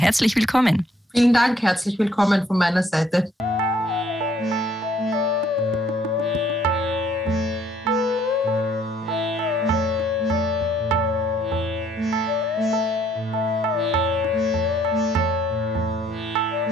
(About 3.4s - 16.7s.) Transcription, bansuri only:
3.43 F#5
3.59 G5
3.74 A5
3.89 F#5
4.06 E5
4.20 D5
4.37 C#5
4.83 E5
5.14 D5
5.44 D5
5.55 C#5
6.05 C#5
6.16 D5
6.66 C#5
7.87 B4
8.19 C#5
9.10 E5
9.41 D5
9.72 C#5
10.32 D5
10.92 D5
11.03 C#5
12.28 D5
12.43 E5
13.34 E5
13.65 D5
13.95 C#5
14.57 C#5
14.68 D5
15.17 C#5
16.51 D5
16.65 D5

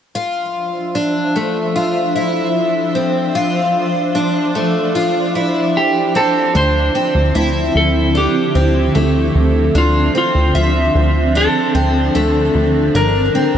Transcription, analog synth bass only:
6.55 D2
7.15 D2
7.35 D2
7.75 D2
8.55 D2
8.96 D2
9.35 D2
9.75 D2
10.35 D2
10.55 D2
10.95 D2
11.75 D2
12.15 D2
12.55 D2
12.95 G1

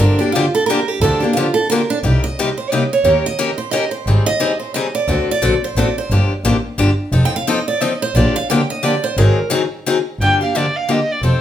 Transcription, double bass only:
1.01 D2
2.03 C2
3.04 D#2
4.07 G#1
5.08 D2
5.43 A#1
5.76 A1
6.10 G1
6.45 A1
6.79 G1
7.12 F1
8.15 A#1
9.18 G#1
10.19 G1
11.22 F1

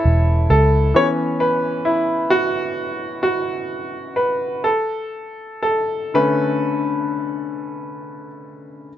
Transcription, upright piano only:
Already playing: E4 A4 B4 C#5
0.50 A4
0.94 E3 B3 C#4 C#5
1.40 B4
1.85 E4
2.30 F#4
3.23 F#4
4.16 B4
4.64 A4
5.62 A4
6.14 D3 A3 C#4 B4

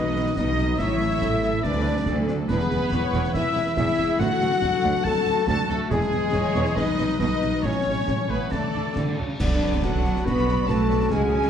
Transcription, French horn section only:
Already playing: D#4
0.38 D#4
0.80 E4
1.65 D4
2.49 B3
3.36 E4
3.77 E4
4.20 F#4
5.05 A4
5.48 A4
5.70 A3
5.90 G#3
6.78 D#4
7.20 D#4
7.65 C#4
8.30 B3
8.52 A3
9.41 D4
9.84 F#4
10.27 B4
10.70 A4
11.12 G#4

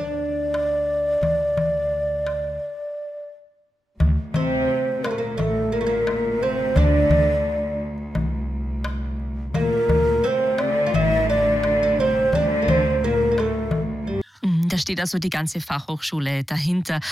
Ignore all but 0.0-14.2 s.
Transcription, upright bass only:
Already playing: D2
1.21 D2
4.00 D2
4.35 D2
5.37 A1
6.76 D2
7.09 D2
8.15 C2
9.54 D2
9.88 D2
10.94 A1
12.32 D2
12.66 D2
13.71 C2

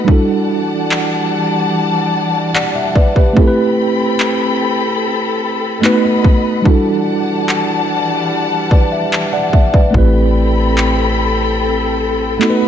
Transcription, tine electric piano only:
Already playing: A3 D#4
0.05 G3 D4 E4
0.10 F#4 A4
2.55 D5 F#5
2.76 E5
2.96 B4 D5
3.17 G4 B4
3.33 A3 C4 E4
3.39 G4 A4
3.47 B4
5.82 A3 B3 D#4 F#4 B4
6.62 G3 D4 E4
6.68 F#4 A4
8.72 B4 D5
8.92 E5
9.33 D5 F#5
9.53 E5
9.74 B4 D5
9.91 A3 C4 E4
9.96 G4 B4
12.39 A3 B3 D#4 F#4 A4
12.50 B4

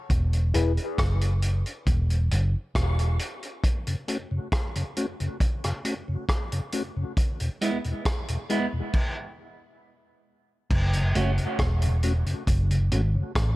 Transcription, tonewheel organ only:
3.87 F#2 C#3
4.08 A3 C#4 F#4
4.31 F#2 C#3
4.76 F#2 C#3
4.97 A3 C#4 F#4
5.20 F#2 C#3
5.64 F#2 C#3
5.85 A3 C#4 F#4
6.08 F#2 C#3
6.53 F#2 C#3
6.73 A3 C#4 F#4
6.97 F#2 C#3
7.41 E2 B2
7.61 G#3 B3 E4
7.85 E2 B2
8.29 E2 B2
8.50 G#3 B3 E4
8.73 E2 B2
10.94 F#2 C#3
11.15 A3 C#4 F#4
11.39 F#2 C#3
11.83 F#2 C#3
12.03 A3 C#4 F#4
12.26 F#2 C#3
12.71 F#2 C#3
12.92 A3 C#4 F#4
13.15 F#2 C#3

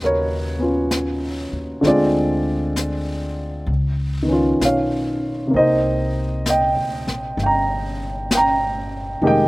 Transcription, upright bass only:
0.00 D#2
1.52 D#2
1.83 D2
3.66 C#2
4.60 B1
5.54 C2
6.77 D2
7.07 A#1
7.37 G1
9.22 F1

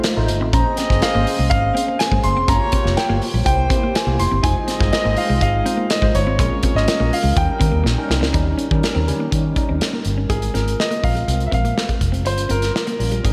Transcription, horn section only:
Already playing: C4 A4 F5
0.53 C4 G#4 D#5
2.48 A#3 G4 C#5
3.45 G3 E4 C5
4.43 C4 G#4 D#5
6.37 A#3 G#4 C#5
7.36 G3 D#4 A#4

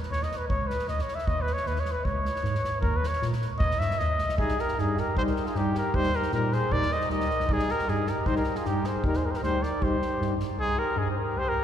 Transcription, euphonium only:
4.40 D#4
4.78 D#4
5.18 D#4
5.57 D#4
5.95 D#4
6.34 D#4
6.71 D#4
7.11 D#4
7.50 D#4
7.89 D#4
8.26 D#4
8.66 D#4
9.03 D#4
9.43 D#4
9.81 D#4
10.19 D#4

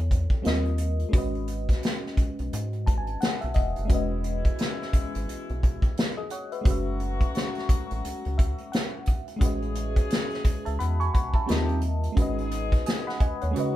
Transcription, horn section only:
3.90 E3 G#3 B3 E4
6.65 F#3 A3 C#4 F#4
9.41 G#3 C#4 E4 G#4
11.48 G3 C#4 D#4 G4
12.17 G#3 B3 D#4 G#4
13.55 F#3 B3 D#4 F#4

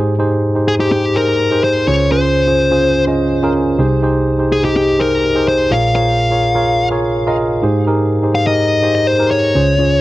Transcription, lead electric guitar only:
0.68 G#4
0.80 G4
0.92 G4
1.16 A#4
1.64 C5
1.88 C#5
2.12 C5
4.52 G#4
4.65 G4
4.76 G4
5.00 A#4
5.48 C5
5.72 F5
5.96 F5
8.35 F5
8.47 D#5
8.95 D#5
9.07 C5
9.31 C#5

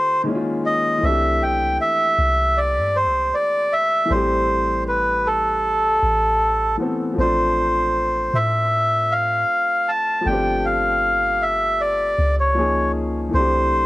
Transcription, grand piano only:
Already playing: D3 G3 A3 C4 F4
0.24 D#3 G#3 A#3 C#4
0.28 E4
0.35 F4
0.98 E3 A3
1.03 C4 D4
1.08 G4
4.05 E3 A3
4.10 G3 C4
4.15 G4
6.77 E3 A3 B3 C4
6.82 A4
7.13 F3 A3
7.18 C4 D4
7.23 F4
10.21 F3 A3
10.26 B3 D4
10.31 C4 G4
12.54 F3 A#3 C#4 D#4
12.59 G#4
13.29 E3 A3
13.34 C4 D4
13.39 G4

